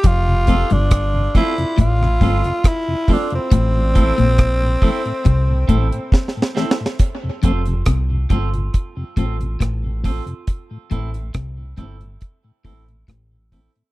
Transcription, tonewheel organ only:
\new Staff \with { instrumentName = "Tonewheel organ" } { \clef bass \time 4/4 \key f \major \tempo 4 = 69 << { r8 <f a c'>8 r8 <f a c'>8 r8 <f a c'>8 r8 <f a c'>8 | r8 <e a c'>8 r8 <e a c'>8 r8 <e a c'>8 r8 <e a c'>8 | r8 <f a c'>8 r8 <f a c'>8 r8 <f a c'>8 r8 <f a c'>8 | r8 <e a c'>8 r8 <e a c'>8 r8 <e a c'>8 r8 <e a c'>8 | } \\ { r16 <f, c>16 r16 <f, c>16 r16 <f, c>16 r16 <f, c>16 r16 <f, c>16 r16 <f, c>16 r16 <f, c>16 r16 <f, c>16 | r16 a,16 r16 a,16 r16 a,16 r16 a,16 r16 a,16 r16 a,16 r16 a,16 r16 a,16 | r16 <f, c>16 r16 <f, c>16 r16 <f, c>16 r16 <f, c>16 r16 <f, c>16 r16 <f, c>16 r16 <f, c>16 r16 <f, c>16 | r16 a,16 r16 a,16 r16 a,16 r16 a,16 r16 a,16 r16 a,16 r16 a,16 r16 a,16 | } >> }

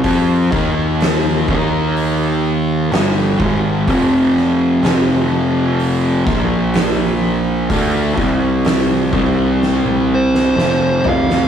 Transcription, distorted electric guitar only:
\new Staff \with { instrumentName = "Distorted electric guitar" } { \clef bass \time 4/4 \key f \major \tempo 4 = 63 <f c' f'>8 <ees bes ees'>4 <ees bes ees'>4. <g, d g>8 <gis, ees gis>8 | <f, c f>4 <f, c f>4. <bes, f bes>4. | <d a d'>8 <c g c'>4 <c g c'>4. <f, c f>8 <f, c f>8 | }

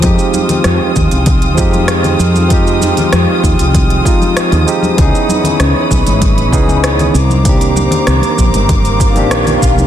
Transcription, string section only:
\new Staff \with { instrumentName = "String section" } { \time 4/4 \key f \minor \tempo 4 = 97 << { ees'''1~ | ees'''1~ | ees'''2.~ ees'''8 d'''8~ | d'''1 | } \\ { <aes f' g''>1~ | <aes f' g''>1 | <fes des'' ces'''>2.~ <fes des'' ces'''>8 <ees c'' bes''>8~ | <ees c'' bes''>1 | } >> }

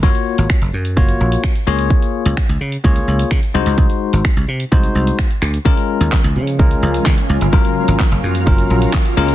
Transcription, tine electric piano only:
\new Staff \with { instrumentName = "Tine electric piano" } { \time 4/4 \key des \major \tempo 4 = 128 <bes f' ges' des''>4 r4 <bes f' ges' des''>4 r8 <bes f' aes' des''>8~ | <bes f' aes' des''>4 r4 <bes f' aes' des''>4 r8 <aes ees' ges' c''>8~ | <aes ees' ges' c''>4 r4 <aes ees' ges' c''>4 r4 | <aes des' f' bes'>4 r4 <aes des' f' bes'>4 r4 |
<ges des' f' bes'>4 r4 <ges des' f' bes'>4 r8 <aes des' f' bes'>8 | }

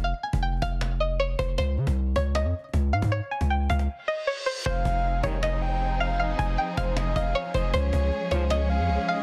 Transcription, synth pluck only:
\new Staff \with { instrumentName = "Synth pluck" } { \time 4/4 \key f \minor \tempo 4 = 156 f''8 aes''8 g''8 f''4 ees''8 des''8 c''8 | c''4. des''8 ees''4. f''8 | des''8 aes''8 g''8 f''4 ees''8 des''8 c''8 | c''4. des''8 ees''4. f''8 |
f''8 aes''8 g''8 f''4 ees''8 des''8 c''8 | c''4. des''8 ees''4. f''8 | }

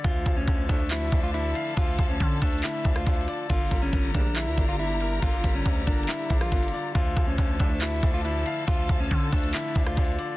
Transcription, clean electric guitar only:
\new Staff \with { instrumentName = "Clean electric guitar" } { \time 4/4 \key d \minor \tempo 4 = 139 f'8. cis'8. d'8 e'8. f'16 e'4 | f'8. cis'8. d'8 e'8. f'4~ f'16 | f'8. cis'8. d'8 e'8. f'16 e'4 | f'8. cis'8. d'8 e'8. f'4~ f'16 |
f'8. cis'8. d'8 e'8. f'16 e'4 | f'8. cis'8. d'8 e'8. f'4~ f'16 | }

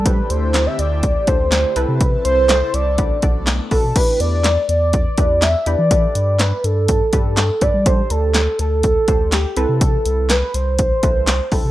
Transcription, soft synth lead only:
\new Staff \with { instrumentName = "Soft synth lead" } { \time 4/4 \key e \minor \tempo 4 = 123 b'8 c''8. e''16 d''4 c''4 b'8~ | b'8 c''4 d''4. r8 a'8 | b'8 d''4 d''4. e''8 d''8~ | d''4 b'8 a'2 d''8 |
c''8 a'4 a'4. g'8 a'8~ | a'4 b'8 c''2 a'8 | }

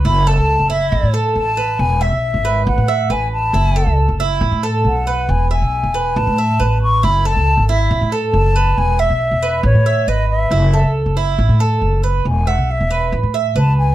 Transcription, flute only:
\new Staff \with { instrumentName = "Flute" } { \time 4/4 \key a \lydian \tempo 4 = 138 b''8 a''4 e''4 r8 a''4 | gis''8 e''4. fis''4 gis''8 a''8~ | a''4 r2 fis''4 | gis''8 gis''4. a''4. cis'''8 |
b''8 a''4 e''4 r8 a''4 | gis''8 e''4. cis''4 dis''8 e''8~ | e''4 r2. | gis''8 fis''8 e''4 r4 a''8 gis''8 | }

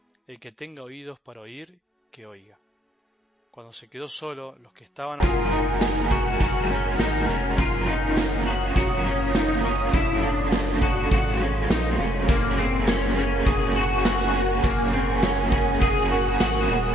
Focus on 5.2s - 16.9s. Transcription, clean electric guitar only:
\new Staff \with { instrumentName = "Clean electric guitar" } { \time 4/4 \key ges \lydian \tempo 4 = 102 f'8 ees'4 ges'8 ges'8 des'8 ees'8 des'8 | f'8 ees'4 ges'8 ges'8 des'8 ees'8 des'8 | fes'8 d'4 fis'8 ges'8 des'8 ees'8 des'8 | bes8 c'8 des'8 des'8 aes'8 ges'8 ges'4 |
bes8 c'8 des'8 des'8 aes'8 ges'8 ges'4 | }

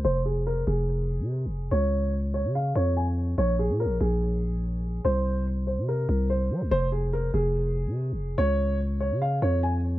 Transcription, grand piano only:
\new Staff \with { instrumentName = "Grand piano" } { \time 4/4 \key f \minor \tempo 4 = 144 c''8 aes'8 bes'8 aes'2~ aes'8 | des''4 r8 des''8 f''8 des''8 aes''8 r8 | des''8 aes'8 bes'8 aes'2~ aes'8 | c''4 r8 c''8 bes'4 c''4 |
c''8 aes'8 bes'8 aes'2~ aes'8 | des''4 r8 des''8 f''8 des''8 aes''8 r8 | }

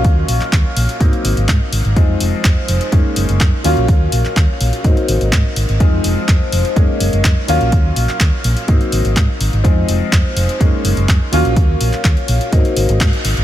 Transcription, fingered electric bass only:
\new Staff \with { instrumentName = "Fingered electric bass" } { \clef bass \time 4/4 \key ees \dorian \tempo 4 = 125 ees,16 r16 bes,,16 r16 ees,16 r16 bes,,16 r16 aes,16 r16 aes,,16 aes,,16 aes,16 r16 aes,,16 aes,,16 | f,16 r16 f,,16 r16 f,16 r16 f,,16 r16 ges,16 r16 ges,,16 ges,,16 ges,16 r16 ees,16 bes,,16 | ees,16 r16 bes,,16 r16 ees,16 r16 bes,,16 r16 aes,16 r16 aes,,16 aes,,16 aes,16 r16 aes,,16 aes,,16 | f,16 r16 f,,16 r16 f,16 r16 f,,16 r16 ges,16 r16 ges,,16 ges,,16 ges,16 r16 ees,16 bes,,16 |
ees,16 r16 bes,,16 r16 ees,16 r16 bes,,16 r16 aes,16 r16 aes,,16 aes,,16 aes,16 r16 aes,,16 aes,,16 | f,16 r16 f,,16 r16 f,16 r16 f,,16 r16 ges,16 r16 ges,,16 ges,,16 ges,16 r16 ees,16 bes,,16 | ees,16 r16 bes,,16 r16 ees,16 r16 bes,,16 r16 aes,16 r16 aes,,16 aes,,16 aes,16 r16 aes,,16 aes,,16 | }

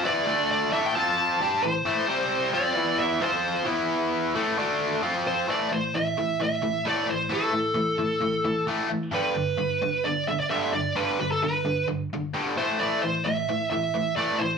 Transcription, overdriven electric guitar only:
\new Staff \with { instrumentName = "Overdriven electric guitar" } { \clef bass \time 4/4 \key a \minor \tempo 4 = 132 <e b e'>8 <d a d'>4 <a, e a>8 <f c' f'>4 <g d' g'>8 <a, e>8 | <a, e a>8 <c g c'>4 <f c' f'>8 <e b e'>4 <f c' f'>4 | <e b e'>4. <a, e a>8 <d a d'>4 <f c' f'>4 | <a, e a>8 <a, e>8 <a, e>8 <a, e>8 <a, e>8 <a, e>8 <a, e a>8 <a, e>8 |
<a, e a>8 <a, e>8 <a, e>8 <a, e>8 <a, e>8 <a, e>8 <a, e a>8 <a, e>8 | <g, d g>8 <g, d>8 <g, d>8 <g, d>8 <g, d>8 <g, d>8 <g, d g>8 <g, d>8 | <g, d g>8 <g, d>8 <g, d>8 <g, d>8 <g, d>8 <g, d>8 <g, d g>8 <a, e a>8 | <a, e a>8 <a, e>8 <a, e>8 <a, e>8 <a, e>8 <a, e>8 <a, e a>8 <a, e>8 | }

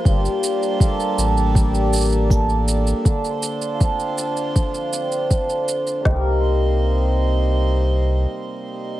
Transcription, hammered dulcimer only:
\new Staff \with { instrumentName = "Hammered dulcimer" } { \time 4/4 \key c \dorian \tempo 4 = 80 g,4 <bes d' a'>8 d'8 g8 bes8 <bes d' a'>4 | d4 <c' d' a'>8 d'8 f8 c'8 <c' d' a'>4 | <c g bes ees' bes'>1 | }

